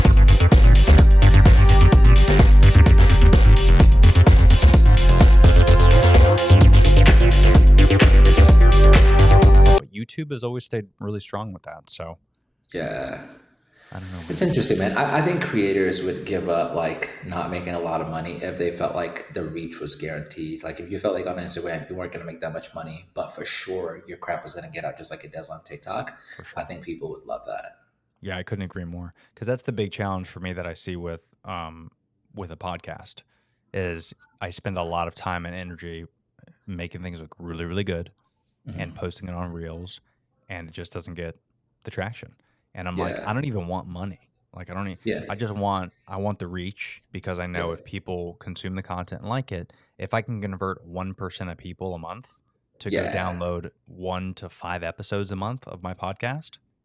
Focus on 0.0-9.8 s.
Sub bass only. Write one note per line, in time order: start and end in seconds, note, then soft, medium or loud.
0.05 0.35 G1 loud
0.52 0.82 G1 medium
0.87 0.95 D2 medium
1.22 1.52 G1 medium
1.57 1.87 G1 medium
1.92 2.22 G1 loud
2.39 2.69 G1 medium
2.75 2.83 D2 medium
3.10 3.40 F1 loud
3.45 3.75 F1 medium
3.80 4.10 F1 loud
4.27 4.57 F1 medium
4.62 4.70 C2 medium
4.97 5.27 F1 loud
5.32 5.62 F1 medium
5.67 5.97 F1 loud
6.14 6.23 C2 medium
6.50 6.79 G2 medium
6.85 7.15 G1 loud
7.20 7.50 G1 medium
7.55 7.85 G1 loud
8.02 8.32 G1 medium
8.37 8.45 D2 medium
8.72 9.02 G1 loud
9.07 9.37 G1 medium
9.42 9.72 G1 loud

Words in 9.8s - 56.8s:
But YouTube has always stayed really strong with that. So Yeah. I don't know. It's interesting, man. I, I think creators would give up like not making a lot of money if they felt like the reach was guaranteed. Like if you felt like on Instagram you weren't going to make that much money, but for sure your crap was going to get out just like it does on TikTok. Sure. I think people would love that. Yeah, I couldn't agree more. Because that's the big challenge for me that I see with um with a podcast is I spend a lot of time and energy making things look really, really good Mm-hmm. and posting it on reels, and it just doesn't get the traction. And I'm like, I don't even want money. Like I don't even. Yeah. I just want I want the reach because I know Yeah. if people consume the content and like it, if I can convert one percent of people a month to Yeah. go download one to five episodes a month of my podcast,